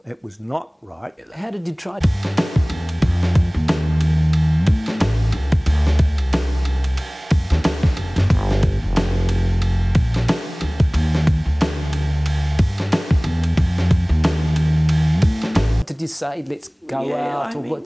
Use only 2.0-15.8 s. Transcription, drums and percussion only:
2.03 kick medium
2.03 ride medium
2.23 snare soft
2.23 ride soft
2.37 snare loud
2.37 hi-hat pedal soft
2.37 ride medium
2.56 kick medium
2.70 ride medium
2.89 ride soft
3.02 kick loud
3.02 ride medium
3.23 snare soft
3.35 kick medium
3.35 ride soft
3.68 snare loud
3.68 hi-hat pedal soft
3.68 ride medium
4.01 ride medium
4.33 ride medium
4.67 kick medium
4.67 ride medium
4.86 snare soft
4.86 ride soft
5.00 snare loud
5.00 hi-hat pedal soft
5.00 ride medium
5.32 ride medium
5.52 kick medium
5.52 ride soft
5.66 ride medium
5.87 snare soft
5.99 kick medium
5.99 ride medium
6.18 ride soft
6.33 snare loud
6.33 hi-hat pedal soft
6.33 ride medium
6.65 ride medium
6.84 ride soft
6.97 ride medium
7.30 kick medium
7.30 ride medium
7.50 snare soft
7.50 ride soft
7.64 snare loud
7.64 hi-hat pedal soft
7.64 ride medium
7.83 kick medium
7.83 snare soft
7.97 ride medium
8.16 snare soft
8.16 ride soft
8.30 kick medium
8.30 ride medium
8.51 snare soft
8.63 kick medium
8.63 ride soft
8.96 snare loud
8.96 hi-hat pedal soft
8.96 ride medium
9.29 ride medium
9.62 ride medium
9.95 kick medium
9.95 ride medium
10.14 snare soft
10.14 ride soft
10.28 snare loud
10.28 hi-hat pedal soft
10.28 ride medium
10.61 ride medium
10.80 kick medium
10.80 ride soft
10.94 ride medium
11.15 snare soft
11.27 kick medium
11.27 ride medium
11.61 snare loud
11.61 hi-hat pedal soft
11.61 ride medium
11.93 ride medium
12.26 ride medium
12.59 kick medium
12.59 ride medium
12.78 snare soft
12.78 ride soft
12.92 snare loud
12.92 hi-hat pedal soft
12.92 ride medium
13.11 kick medium
13.24 ride medium
13.44 ride soft
13.57 kick loud
13.57 ride medium
13.78 snare soft
13.91 kick medium
13.91 ride medium
14.24 snare loud
14.24 hi-hat pedal soft
14.24 ride medium
14.56 ride medium
14.89 ride medium
15.22 kick medium
15.22 ride medium
15.42 snare soft
15.42 ride soft
15.55 snare loud
15.55 hi-hat pedal soft
15.55 ride medium

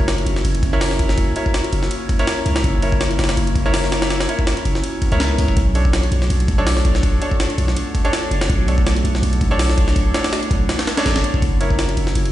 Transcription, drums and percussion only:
0.08 snare loud
0.08 ride medium
0.18 ride soft
0.26 ride medium
0.36 snare soft
0.45 ride medium
0.55 ride soft
0.63 kick medium
0.63 ride medium
0.81 snare loud
0.81 open hi-hat medium
0.91 snare medium
0.99 kick loud
0.99 ride medium
1.09 snare medium
1.18 kick loud
1.18 ride medium
1.36 ride medium
1.46 kick loud
1.54 snare loud
1.54 ride medium
1.64 ride soft
1.73 ride medium
1.83 snare soft
1.91 ride medium
2.09 kick loud
2.09 ride medium
2.19 ride soft
2.27 snare loud
2.27 ride loud
2.46 ride medium
2.56 snare loud
2.56 ride medium
2.64 kick loud
2.64 ride medium
2.82 ride medium
2.92 kick loud
3.01 snare loud
3.01 ride medium
3.11 ride soft
3.19 snare medium
3.19 ride medium
3.24 snare medium
3.24 ride medium
3.29 snare loud
3.29 ride medium
3.37 ride medium
3.47 ride soft
3.56 kick medium
3.56 ride medium
3.74 snare loud
3.74 open hi-hat medium
3.84 snare medium
3.92 snare loud
3.92 ride medium
4.02 snare loud
4.02 ride medium
4.10 snare loud
4.10 ride medium
4.20 snare loud
4.20 ride medium
4.29 ride medium
4.39 kick loud
4.47 snare loud
4.47 ride medium
4.57 ride soft
4.65 ride medium
4.75 snare soft
4.84 ride medium
5.02 kick loud
5.02 ride medium
5.12 ride soft
5.20 snare loud
5.20 ride medium
5.38 ride medium
5.48 kick medium
5.57 kick loud
5.57 ride medium
5.75 ride medium
5.85 kick loud
5.93 snare loud
5.93 ride medium
6.03 ride soft
6.12 ride medium
6.22 snare soft
6.30 ride medium
6.40 ride soft
6.48 kick loud
6.48 ride medium
6.67 snare loud
6.67 open hi-hat medium
6.77 snare medium
6.85 kick loud
6.85 ride medium
6.95 snare medium
7.03 kick loud
7.03 ride medium
7.22 ride medium
7.32 kick loud
7.40 snare loud
7.40 ride medium
7.50 ride soft
7.58 ride medium
7.68 snare soft
7.76 ride medium
7.95 kick loud
7.95 ride medium
8.05 ride soft
8.13 snare loud
8.13 ride medium
8.31 ride medium
8.41 snare loud
8.41 ride medium
8.50 kick loud
8.50 ride medium
8.68 ride medium
8.78 kick loud
8.87 snare loud
8.87 ride medium
8.96 ride soft
9.05 ride medium
9.15 snare medium
9.23 ride medium
9.33 ride soft
9.41 kick loud
9.41 ride medium
9.59 snare loud
9.59 open hi-hat medium
9.69 snare medium
9.78 kick loud
9.78 ride medium
9.88 snare medium
9.96 kick loud
9.96 ride medium
10.14 snare loud
10.14 ride medium
10.24 snare loud
10.24 ride medium
10.33 snare loud
10.33 ride medium
10.43 ride soft
10.51 kick loud
10.51 ride medium
10.69 snare loud
10.69 ride medium
10.79 snare loud
10.79 ride medium
10.87 snare loud
10.87 ride medium
10.97 snare loud
10.97 ride medium
11.06 snare loud
11.06 ride medium
11.16 snare loud
11.16 ride medium
11.24 ride medium
11.34 kick loud
11.42 kick loud
11.42 ride medium
11.61 ride medium
11.71 kick loud
11.79 snare loud
11.79 ride medium
11.89 ride soft
11.97 ride medium
12.07 snare soft
12.15 ride medium
12.25 ride soft

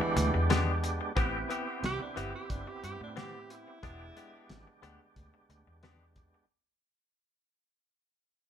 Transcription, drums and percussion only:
0.17 closed hi-hat medium
0.50 snare loud
0.50 closed hi-hat medium
0.84 closed hi-hat medium
1.17 kick loud
1.17 closed hi-hat medium
1.50 closed hi-hat medium
1.84 snare loud
1.84 closed hi-hat medium
2.17 closed hi-hat medium
2.50 kick medium
2.50 closed hi-hat medium
2.84 closed hi-hat medium
3.17 snare loud
3.17 closed hi-hat medium
3.50 closed hi-hat medium
3.83 kick loud
3.83 closed hi-hat medium
4.17 closed hi-hat medium
4.49 snare loud
4.49 closed hi-hat medium
4.83 closed hi-hat medium
5.16 kick medium
5.16 closed hi-hat medium
5.50 closed hi-hat medium
5.83 snare loud
5.83 closed hi-hat medium
6.16 kick medium
6.16 closed hi-hat medium

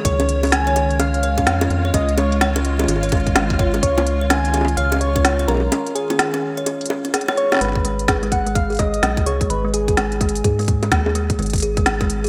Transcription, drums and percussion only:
0.05 kick loud
0.05 closed hi-hat medium
0.20 closed hi-hat soft
0.20 high bongo medium
0.29 closed hi-hat medium
0.43 closed hi-hat soft
0.43 high bongo medium
0.45 closed hi-hat soft
0.47 closed hi-hat soft
0.49 closed hi-hat soft
0.51 snare loud
0.51 closed hi-hat soft
0.52 closed hi-hat medium
0.67 closed hi-hat soft
0.76 closed hi-hat medium
0.76 high bongo medium
0.91 closed hi-hat soft
1.00 closed hi-hat medium
1.00 high bongo medium
1.14 closed hi-hat soft
1.23 closed hi-hat medium
1.38 kick medium
1.38 closed hi-hat soft
1.38 high bongo soft
1.47 snare loud
1.47 closed hi-hat medium
1.61 closed hi-hat soft
1.61 high bongo medium
1.70 closed hi-hat soft
1.94 kick loud
1.94 closed hi-hat medium
1.94 high bongo medium
2.09 closed hi-hat soft
2.18 closed hi-hat medium
2.18 high bongo medium
2.32 closed hi-hat soft
2.41 snare loud
2.41 closed hi-hat medium
2.56 closed hi-hat soft
2.56 high bongo medium
2.65 closed hi-hat medium
2.79 closed hi-hat soft
2.79 high bongo medium
2.84 high bongo medium
2.88 closed hi-hat medium
2.88 high bongo medium
2.96 high bongo soft
3.03 closed hi-hat soft
3.09 kick loud
3.09 closed hi-hat soft
3.12 closed hi-hat medium
3.12 high bongo medium
3.17 closed hi-hat soft
3.20 closed hi-hat soft
3.27 kick medium
3.27 closed hi-hat soft
3.36 snare loud
3.36 closed hi-hat medium
3.36 high bongo medium
3.50 kick loud
3.50 closed hi-hat soft
3.59 kick loud
3.59 closed hi-hat soft
3.74 closed hi-hat soft
3.74 high bongo medium
3.83 kick loud
3.83 closed hi-hat loud
3.98 closed hi-hat soft
3.98 high bongo medium
4.07 closed hi-hat medium
4.30 snare loud
4.30 closed hi-hat medium
4.30 high bongo medium
4.45 closed hi-hat soft
4.54 closed hi-hat medium
4.54 high bongo soft
4.57 high bongo soft
4.61 high bongo medium
4.65 closed hi-hat soft
4.65 high bongo medium
4.77 closed hi-hat medium
4.92 closed hi-hat soft
4.92 high bongo medium
4.94 high bongo soft
4.96 high bongo soft
4.99 closed hi-hat medium
4.99 high bongo soft
5.01 high bongo soft
5.05 high bongo soft
5.08 high bongo soft
5.12 kick medium
5.12 closed hi-hat soft
5.12 high bongo soft
5.25 snare loud
5.25 closed hi-hat medium
5.39 closed hi-hat soft
5.48 closed hi-hat soft
5.48 high bongo soft
5.51 high bongo soft
5.54 high bongo soft
5.57 high bongo soft
5.60 high bongo soft
5.72 closed hi-hat loud
5.72 high bongo medium
5.87 closed hi-hat soft
5.96 closed hi-hat medium
6.10 closed hi-hat soft
6.10 high bongo medium
6.19 snare loud
6.19 closed hi-hat loud
6.34 closed hi-hat soft
6.57 closed hi-hat soft
6.66 closed hi-hat medium
6.66 high bongo medium
6.81 closed hi-hat soft
6.86 closed hi-hat medium
6.90 high bongo medium
7.05 closed hi-hat soft
7.14 snare medium
7.14 closed hi-hat loud
7.21 closed hi-hat soft
7.29 snare medium
7.29 high bongo medium
7.37 closed hi-hat soft
7.52 snare medium
7.52 closed hi-hat soft
7.52 high bongo medium
7.54 snare medium
7.57 snare medium
7.59 snare soft
7.61 snare soft
7.61 closed hi-hat medium
7.65 snare soft
7.68 snare soft
7.72 kick loud
7.72 snare soft
7.85 closed hi-hat medium
7.99 closed hi-hat medium
8.08 kick loud
8.08 snare loud
8.08 closed hi-hat medium
8.23 closed hi-hat soft
8.32 kick loud
8.32 closed hi-hat medium
8.47 closed hi-hat medium
8.55 kick loud
8.55 closed hi-hat medium
8.55 high bongo soft
8.70 closed hi-hat soft
8.72 closed hi-hat soft
8.75 closed hi-hat soft
8.77 kick loud
8.77 closed hi-hat soft
8.79 closed hi-hat medium
8.79 high bongo medium
8.94 closed hi-hat medium
9.03 snare loud
9.03 closed hi-hat medium
9.17 kick loud
9.17 closed hi-hat soft
9.26 closed hi-hat medium
9.41 kick loud
9.41 closed hi-hat medium
9.50 closed hi-hat medium
9.74 closed hi-hat medium
9.88 kick loud
9.88 closed hi-hat medium
9.97 snare loud
9.97 closed hi-hat medium
10.12 closed hi-hat soft
10.21 kick loud
10.21 closed hi-hat medium
10.21 high bongo soft
10.29 closed hi-hat medium
10.35 closed hi-hat medium
10.44 kick loud
10.44 closed hi-hat medium
10.59 closed hi-hat soft
10.61 closed hi-hat soft
10.63 closed hi-hat soft
10.65 closed hi-hat soft
10.66 kick loud
10.66 closed hi-hat soft
10.68 closed hi-hat medium
10.83 closed hi-hat medium
10.83 high bongo medium
10.92 kick loud
10.92 snare loud
10.92 closed hi-hat medium
11.06 high bongo medium
11.15 closed hi-hat medium
11.30 kick loud
11.30 closed hi-hat medium
11.39 closed hi-hat soft
11.42 closed hi-hat soft
11.46 closed hi-hat soft
11.50 kick loud
11.50 closed hi-hat soft
11.53 closed hi-hat medium
11.56 closed hi-hat medium
11.58 closed hi-hat medium
11.60 closed hi-hat medium
11.62 closed hi-hat medium
11.77 kick loud
11.77 closed hi-hat medium
11.86 snare loud
11.86 closed hi-hat medium
12.01 kick loud
12.01 closed hi-hat soft
12.10 closed hi-hat medium
12.24 closed hi-hat medium

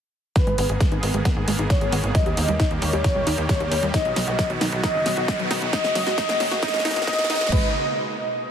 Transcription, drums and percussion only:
0.36 kick loud
0.36 snare soft
0.36 closed hi-hat medium
0.47 closed hi-hat soft
0.58 open hi-hat medium
0.69 closed hi-hat soft
0.80 kick loud
0.80 snare soft
0.80 closed hi-hat medium
0.92 closed hi-hat soft
1.03 open hi-hat loud
1.14 closed hi-hat medium
1.25 kick loud
1.25 snare soft
1.25 closed hi-hat medium
1.48 open hi-hat loud
1.59 closed hi-hat medium
1.70 kick loud
1.70 snare medium
1.70 closed hi-hat medium
1.81 closed hi-hat soft
1.92 open hi-hat loud
2.04 closed hi-hat medium
2.15 kick loud
2.15 snare medium
2.15 closed hi-hat medium
2.26 closed hi-hat soft
2.37 open hi-hat loud
2.48 closed hi-hat medium
2.60 kick loud
2.60 snare medium
2.60 closed hi-hat medium
2.71 closed hi-hat soft
2.82 open hi-hat loud
2.93 closed hi-hat soft
3.04 kick loud
3.04 snare medium
3.04 closed hi-hat medium
3.27 open hi-hat loud
3.49 kick loud
3.49 snare medium
3.49 closed hi-hat medium
3.60 closed hi-hat soft
3.72 open hi-hat loud
3.83 closed hi-hat medium
3.94 kick loud
3.94 snare medium
3.94 closed hi-hat medium
4.05 closed hi-hat soft
4.16 snare medium
4.16 open hi-hat loud
4.28 closed hi-hat medium
4.39 kick loud
4.39 snare medium
4.39 closed hi-hat medium
4.50 closed hi-hat soft
4.61 snare medium
4.61 open hi-hat loud
4.72 closed hi-hat soft
4.84 kick loud
4.84 snare medium
4.84 closed hi-hat medium
5.06 snare medium
5.06 open hi-hat loud
5.17 closed hi-hat soft
5.28 kick loud
5.28 snare medium
5.28 closed hi-hat medium
5.39 closed hi-hat soft
5.51 snare medium
5.51 open hi-hat loud
5.62 closed hi-hat medium
5.73 kick loud
5.73 snare medium
5.73 closed hi-hat medium
5.84 snare medium
5.84 closed hi-hat soft
5.95 snare medium
5.95 open hi-hat loud
6.07 snare medium
6.07 closed hi-hat soft
6.18 kick loud
6.18 snare loud
6.18 closed hi-hat medium
6.29 snare medium
6.29 closed hi-hat soft
6.40 snare loud
6.40 open hi-hat loud
6.51 snare medium
6.63 kick loud
6.63 snare loud
6.63 closed hi-hat medium
6.68 snare medium
6.74 snare medium
6.79 snare medium
6.85 snare loud
6.85 open hi-hat loud
6.91 snare loud
6.96 snare medium
6.96 closed hi-hat soft
7.02 snare loud
7.07 kick loud
7.07 snare loud
7.07 closed hi-hat medium
7.13 snare medium
7.19 snare medium
7.19 closed hi-hat soft
7.24 snare medium
7.30 snare loud
7.30 open hi-hat loud
7.35 snare loud
7.41 snare loud
7.41 closed hi-hat medium
7.47 snare loud
7.52 kick loud
7.52 crash medium

